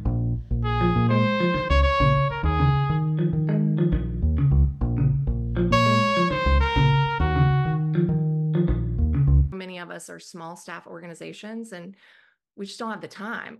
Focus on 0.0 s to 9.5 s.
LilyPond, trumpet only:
\new Staff \with { instrumentName = "Trumpet" } { \time 4/4 \key bes \minor \tempo 4 = 101 r4 aes'8. c''4 des''16 des''8. bes'16 | aes'4 r2. | r4. des''4 c''8 bes'4 | ges'4 r2. | }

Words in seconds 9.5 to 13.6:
many of us are small staff organizations and we just don't have the time